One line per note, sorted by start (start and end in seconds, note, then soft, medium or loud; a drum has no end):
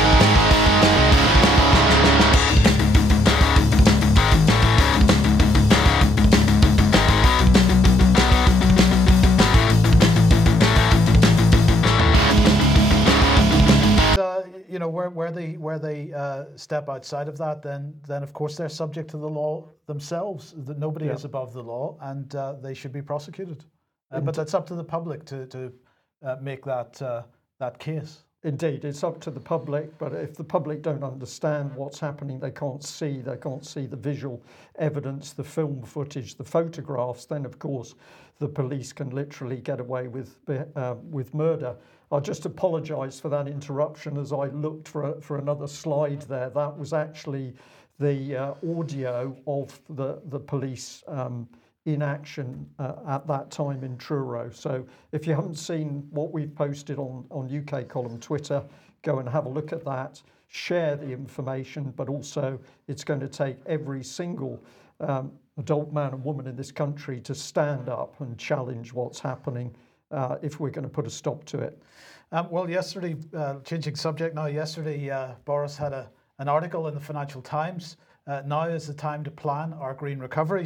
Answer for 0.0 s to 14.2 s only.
0.00 1.11 G#2 medium
0.00 1.11 D#3 loud
0.00 1.13 G#3 loud
0.00 0.21 G#3 medium
0.00 1.11 C4 medium
0.00 1.11 D#4 medium
0.00 1.14 G#4 loud
0.05 0.20 G#1 medium
0.05 0.19 G#2 medium
0.05 0.20 D#3 medium
0.13 kick medium
0.20 0.36 G#2 medium
0.20 0.35 G#2 medium
0.20 0.35 D#3 medium
0.20 0.36 G#3 loud
0.20 snare loud
0.20 open hi-hat medium
0.35 0.49 G#1 medium
0.35 0.50 G#2 medium
0.35 0.51 D#3 medium
0.35 0.52 G#3 loud
0.35 kick loud
0.51 0.65 G#1 medium
0.51 0.67 G#2 loud
0.51 0.66 D#3 loud
0.51 0.66 G#3 loud
0.51 kick loud
0.51 open hi-hat medium
0.66 0.80 F#1 medium
0.66 0.80 G#2 medium
0.66 0.81 D#3 medium
0.66 0.83 G#3 medium
0.66 kick medium
0.82 0.96 F#1 medium
0.82 0.96 G#2 medium
0.82 0.96 D#3 loud
0.82 0.96 G#3 loud
0.82 snare loud
0.82 open hi-hat medium
0.96 1.11 C2 medium
0.96 1.10 G#2 medium
0.96 1.11 D#3 medium
0.96 1.12 G#3 medium
1.11 1.26 C#1 medium
1.11 1.28 C#2 loud
1.11 2.33 C#2 medium
1.11 1.27 G#2 loud
1.11 2.34 G#2 medium
1.11 1.27 C#3 loud
1.11 2.34 C#3 medium
1.11 2.34 G#3 medium
1.11 2.35 E4 loud
1.11 kick loud
1.11 open hi-hat medium
1.27 1.41 G#1 medium
1.27 1.40 C#2 medium
1.27 1.41 G#2 medium
1.27 1.42 C#3 medium
1.35 kick medium
1.41 1.56 C#1 medium
1.41 1.58 C#2 medium
1.41 1.57 G#2 medium
1.41 1.56 C#3 loud
1.41 snare loud
1.41 open hi-hat medium
1.57 1.72 C#1 medium
1.57 1.71 C#2 medium
1.57 1.71 G#2 medium
1.57 1.72 C#3 loud
1.57 kick medium
1.72 1.87 C#1 medium
1.72 1.87 C#2 loud
1.72 1.87 G#2 loud
1.72 1.86 C#3 loud
1.72 kick loud
1.72 snare medium
1.87 2.02 C#1 medium
1.87 2.01 C#2 medium
1.87 2.02 G#2 medium
1.87 2.03 C#3 medium
1.87 snare medium
2.02 2.33 C#1 medium
2.02 2.19 C#2 medium
2.02 2.17 G#2 medium
2.02 2.16 C#3 loud
2.02 snare medium
2.18 2.32 C#2 medium
2.18 2.32 G#2 medium
2.18 2.33 C#3 medium
2.18 snare loud
2.33 2.45 C#1 medium
2.33 2.48 C#2 medium
2.33 2.48 G#2 medium
2.33 2.49 C#3 loud
2.33 kick loud
2.33 crash loud
2.49 2.61 C#1 medium
2.49 2.63 C#2 medium
2.49 2.64 G#2 medium
2.49 open hi-hat medium
2.57 kick medium
2.64 2.76 C#1 medium
2.64 2.78 C#2 medium
2.64 2.78 G#2 medium
2.64 snare loud
2.64 open hi-hat medium
2.79 2.91 C#1 medium
2.79 2.93 C#2 medium
2.79 2.94 G#2 medium
2.79 open hi-hat medium
2.95 3.06 C#1 medium
2.95 3.09 C#2 medium
2.95 3.09 G#2 medium
2.95 kick loud
2.95 open hi-hat medium
3.10 3.22 C#1 medium
3.10 3.24 C#2 medium
3.10 3.25 G#2 medium
3.10 kick medium
3.10 open hi-hat medium
3.25 3.37 C#1 medium
3.25 3.39 C#2 medium
3.25 3.40 G#2 medium
3.25 3.41 C#3 medium
3.25 snare loud
3.25 open hi-hat medium
3.40 3.52 C#1 medium
3.40 3.55 C#2 medium
3.40 3.56 G#2 loud
3.40 3.56 C#3 loud
3.40 kick medium
3.40 open hi-hat medium
3.56 3.68 C#1 medium
3.56 3.70 C#2 medium
3.56 3.71 G#2 medium
3.56 kick medium
3.56 open hi-hat medium
3.72 3.83 C#1 medium
3.72 3.86 C#2 medium
3.72 3.86 G#2 medium
3.72 open hi-hat medium
3.79 kick medium
3.86 3.99 C#1 medium
3.86 4.01 C#2 medium
3.86 4.01 G#2 medium
3.86 snare loud
3.86 open hi-hat medium
4.01 4.14 C#1 medium
4.01 4.16 C#2 medium
4.01 4.16 G#2 medium
4.01 open hi-hat medium
4.16 4.28 G#1 medium
4.16 4.32 G#2 loud
4.16 4.32 D#3 loud
4.16 4.32 G#3 loud
4.16 kick loud
4.16 open hi-hat medium
4.31 4.44 G#1 medium
4.31 4.47 G#2 medium
4.31 4.47 D#3 medium
4.31 kick medium
4.31 open hi-hat medium
4.47 4.60 A1 medium
4.47 4.63 A2 medium
4.47 4.63 E3 medium
4.47 4.64 A3 loud
4.47 snare loud
4.47 open hi-hat medium
4.62 4.75 A1 medium
4.62 4.78 A2 medium
4.62 4.79 E3 loud
4.62 4.79 A3 loud
4.62 kick medium
4.62 open hi-hat medium
4.78 4.90 C#1 medium
4.78 4.93 C#2 loud
4.78 4.94 G#2 medium
4.78 4.94 C#3 medium
4.78 kick loud
4.78 open hi-hat medium
4.94 5.06 C#1 medium
4.94 5.08 C#2 medium
4.94 5.08 G#2 medium
4.94 open hi-hat medium
5.01 kick medium
5.08 5.21 C#1 medium
5.08 5.23 C#2 medium
5.08 5.23 G#2 medium
5.08 snare loud
5.08 open hi-hat medium
5.24 5.36 C#1 medium
5.24 5.38 C#2 medium
5.24 5.38 G#2 medium
5.24 open hi-hat medium
5.39 5.51 C#1 medium
5.39 5.54 C#2 medium
5.39 5.54 G#2 medium
5.39 kick loud
5.39 open hi-hat medium
5.55 5.67 C#1 medium
5.55 5.69 C#2 medium
5.55 5.69 G#2 medium
5.55 kick medium
5.55 open hi-hat medium
5.70 5.82 C#1 medium
5.70 5.84 C#2 medium
5.70 5.86 G#2 medium
5.70 5.86 C#3 medium
5.70 snare loud
5.70 open hi-hat medium
5.86 5.97 C#1 medium
5.86 6.00 C#2 medium
5.86 6.00 G#2 medium
5.86 6.01 C#3 loud
5.86 kick medium
5.86 open hi-hat medium
6.01 6.13 C#1 medium
6.01 6.15 C#2 medium
6.01 6.15 G#2 medium
6.01 kick medium
6.01 open hi-hat medium
6.17 6.28 C#1 medium
6.17 6.31 C#2 medium
6.17 6.31 G#2 medium
6.17 open hi-hat medium
6.24 kick medium
6.32 6.43 C#1 medium
6.32 6.46 C#2 medium
6.32 6.46 G#2 medium
6.32 snare loud
6.32 open hi-hat medium
6.47 6.59 C#1 medium
6.47 6.61 C#2 medium
6.47 6.61 G#2 medium
6.47 open hi-hat medium
6.62 6.74 C#1 medium
6.62 6.77 C#2 medium
6.62 6.77 G#2 medium
6.62 kick loud
6.62 open hi-hat medium
6.78 6.89 F#1 medium
6.78 6.92 C#2 medium
6.78 6.91 G#2 medium
6.78 kick medium
6.78 open hi-hat medium
6.93 7.05 G#1 medium
6.93 7.07 G#2 medium
6.93 7.08 D#3 medium
6.93 7.08 G#3 loud
6.93 snare loud
6.93 open hi-hat medium
7.08 7.24 G#1 medium
7.08 7.23 G#2 medium
7.08 7.23 D#3 medium
7.08 7.24 G#3 medium
7.08 kick medium
7.08 open hi-hat medium
7.24 7.35 B1 medium
7.24 7.38 B2 medium
7.24 7.39 F#3 medium
7.24 7.39 B3 loud
7.24 kick medium
7.24 open hi-hat medium
7.39 7.51 B1 medium
7.39 7.53 B2 medium
7.39 7.54 F#3 medium
7.39 open hi-hat medium
7.47 kick medium
7.54 7.66 B1 medium
7.54 7.68 B2 medium
7.54 7.68 F#3 medium
7.54 snare loud
7.54 open hi-hat medium
7.69 7.81 B1 medium
7.69 7.83 B2 medium
7.69 7.83 F#3 medium
7.69 open hi-hat medium
7.84 7.97 B1 medium
7.84 7.98 B2 medium
7.84 7.98 F#3 medium
7.84 kick loud
7.84 open hi-hat medium
7.99 8.12 B1 medium
7.99 8.13 B2 medium
7.99 8.14 F#3 medium
7.99 kick medium
7.99 open hi-hat medium
8.15 8.28 B1 medium
8.15 8.29 B2 loud
8.15 8.29 F#3 medium
8.15 8.30 B3 medium
8.15 snare loud
8.15 open hi-hat medium
8.30 8.43 B1 medium
8.30 8.44 B2 medium
8.30 8.45 F#3 loud
8.30 8.46 B3 medium
8.30 kick medium
8.30 open hi-hat medium
8.45 8.58 B1 medium
8.45 8.60 B2 medium
8.45 8.60 F#3 medium
8.45 kick medium
8.45 open hi-hat medium
8.61 8.74 B1 medium
8.61 8.75 B2 medium
8.61 8.75 F#3 medium
8.61 open hi-hat medium
8.70 kick medium
8.76 8.89 B1 medium
8.76 8.90 B2 medium
8.76 8.91 F#3 medium
8.76 snare loud
8.76 open hi-hat medium
8.91 9.04 B1 medium
8.91 9.05 B2 medium
8.91 9.05 F#3 medium
8.91 open hi-hat medium
9.06 9.20 B1 medium
9.06 9.21 B2 medium
9.06 9.21 F#3 medium
9.06 kick loud
9.06 open hi-hat medium
9.23 9.35 B1 medium
9.23 9.37 B2 medium
9.23 9.37 F#3 medium
9.23 kick medium
9.23 open hi-hat medium
9.38 9.50 G#1 medium
9.38 9.53 B2 medium
9.38 9.53 F#3 loud
9.38 9.54 B3 loud
9.38 snare loud
9.38 open hi-hat medium
9.53 9.66 A1 medium
9.53 9.67 A2 medium
9.53 9.67 E3 medium
9.53 9.69 A3 loud
9.53 kick loud
9.53 open hi-hat medium
9.68 9.80 A1 loud
9.68 9.83 A2 medium
9.68 9.83 E3 medium
9.68 open hi-hat medium
9.84 9.96 A1 medium
9.84 9.98 A2 medium
9.84 9.99 E3 medium
9.84 open hi-hat medium
9.93 kick medium
10.00 10.12 A1 medium
10.00 10.14 A2 medium
10.00 10.14 E3 medium
10.00 snare loud
10.00 open hi-hat medium
10.16 10.27 A1 medium
10.16 10.30 A2 medium
10.16 10.30 E3 medium
10.16 open hi-hat medium
10.31 10.42 A1 medium
10.31 10.45 A2 medium
10.31 10.45 E3 medium
10.31 kick loud
10.31 open hi-hat medium
10.46 10.57 A1 medium
10.46 10.59 A2 medium
10.46 10.60 E3 medium
10.46 kick medium
10.46 open hi-hat medium
10.60 10.72 A1 medium
10.60 10.75 A2 medium
10.60 10.76 E3 medium
10.60 10.76 A3 medium
10.60 snare loud
10.60 open hi-hat medium
10.76 10.88 A1 medium
10.76 10.91 A2 medium
10.76 10.92 E3 medium
10.76 10.92 A3 medium
10.76 kick medium
10.76 open hi-hat medium
10.91 11.03 A1 medium
10.91 11.06 A2 medium
10.91 11.06 E3 medium
10.91 kick medium
10.91 open hi-hat medium
11.06 11.19 A1 medium
11.06 11.21 A2 medium
11.06 11.21 E3 medium
11.06 open hi-hat medium
11.15 kick medium
11.22 11.34 A1 medium
11.22 11.37 A2 medium
11.22 11.37 E3 medium
11.22 snare loud
11.22 open hi-hat medium
11.37 11.49 A1 medium
11.37 11.52 A2 medium
11.37 11.52 E3 medium
11.37 open hi-hat medium
11.52 11.64 A1 medium
11.52 11.67 A2 medium
11.52 11.67 E3 medium
11.52 kick loud
11.52 open hi-hat medium
11.68 11.80 A1 medium
11.68 11.82 A2 medium
11.68 11.83 E3 medium
11.68 kick medium
11.68 open hi-hat medium
11.83 11.96 A1 medium
11.83 11.97 A2 medium
11.83 11.98 E3 medium
11.83 11.99 A3 loud
11.83 snare medium
11.98 12.12 D#2 medium
11.98 12.13 A2 medium
11.98 12.14 E3 medium
11.98 12.14 A3 medium
11.98 floor tom medium
12.14 12.26 C#1 medium
12.14 12.28 C#2 medium
12.14 12.60 C#2 medium
12.14 12.28 G#2 medium
12.14 12.60 G#2 medium
12.14 12.60 C#3 medium
12.14 12.30 C#3 loud
12.14 12.59 G#3 medium
12.14 12.59 E4 medium
12.14 kick loud
12.14 open hi-hat medium
12.29 12.42 C#1 medium
12.29 12.44 C#2 medium
12.29 12.44 G#2 medium
12.29 open hi-hat medium
12.38 kick medium
12.45 12.57 C#1 medium
12.45 12.58 C#2 medium
12.45 12.59 G#2 medium
12.45 snare loud
12.45 open hi-hat medium
12.59 12.72 C#1 medium
12.59 12.74 C#2 medium
12.59 13.35 C#2 medium
12.59 12.74 G#2 medium
12.59 13.36 G#2 medium
12.59 13.37 C#3 medium
12.59 13.36 G#3 medium
12.59 13.36 E4 medium
12.59 open hi-hat medium
12.75 12.87 C#1 medium
12.75 12.89 C#2 medium
12.75 12.90 G#2 medium
12.75 kick loud
12.75 open hi-hat medium
12.90 13.02 C#1 medium
12.90 13.04 C#2 medium
12.90 13.05 G#2 medium
12.90 kick medium
12.90 open hi-hat medium
13.05 13.17 C#1 medium
13.05 13.20 C#2 medium
13.05 13.20 G#2 medium
13.05 13.21 C#3 loud
13.05 snare loud
13.05 open hi-hat medium
13.21 13.33 C#1 medium
13.21 13.34 C#2 medium
13.21 13.35 G#2 medium
13.21 13.37 C#3 loud
13.21 kick medium
13.21 open hi-hat medium
13.36 13.48 C#1 medium
13.36 13.49 C#2 medium
13.36 13.82 C#2 medium
13.36 13.50 G#2 medium
13.36 13.82 G#2 medium
13.36 13.82 C#3 loud
13.36 13.81 G#3 loud
13.36 13.80 E4 loud
13.36 kick medium
13.36 open hi-hat medium
13.51 13.64 C#1 medium
13.51 13.65 C#2 medium
13.51 13.66 G#2 medium
13.51 open hi-hat medium
13.60 kick medium
13.66 13.79 C#1 medium
13.66 13.81 C#2 medium
13.66 13.81 G#2 medium
13.66 snare loud
13.66 open hi-hat medium
13.81 13.95 G1 medium
13.81 13.97 C#2 medium
13.81 13.96 C#2 medium
13.81 13.96 G#2 medium
13.81 13.95 G#2 medium
13.81 13.97 C#3 medium
13.81 13.97 G#3 medium
13.81 13.97 E4 medium
13.81 open hi-hat medium
13.96 14.10 G#1 medium
13.96 14.16 G#2 loud
13.96 14.13 G#2 medium
13.96 14.16 D#3 loud
13.96 14.13 D#3 medium
13.96 14.16 G#3 loud
13.96 14.13 G#3 loud
13.96 kick loud
13.96 open hi-hat medium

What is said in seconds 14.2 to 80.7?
uh, you know where, where they where they uh, step outside of that, then then of course they're subject to the law themselves. That nobody yeah. is above the law, and uh, they should be prosecuted. Uh, but that's up to the public to to uh, make that that case. Indeed, it's up to the public, but if the public don't understand what's happening, they can't see, they can't see the visual evidence, the film footage, the photographs, then of course the police can literally get away with, uh, with murder. I'll just apologise for that interruption as I looked for, for another slide there. That was actually the uh, audio of the, the police um, in action uh, at that time in Truro. So if you haven't seen what we've posted on, on UK Column Twitter, go and have a look at that, share the information, but also it's going to take every single um, adult man and woman in this country to stand up and challenge what's happening uh, if we're going to put a stop to it. Um, well, yesterday, uh, changing subject now, yesterday uh, Boris had a, an article in the Financial Times uh, now is the time to plan our green recovery.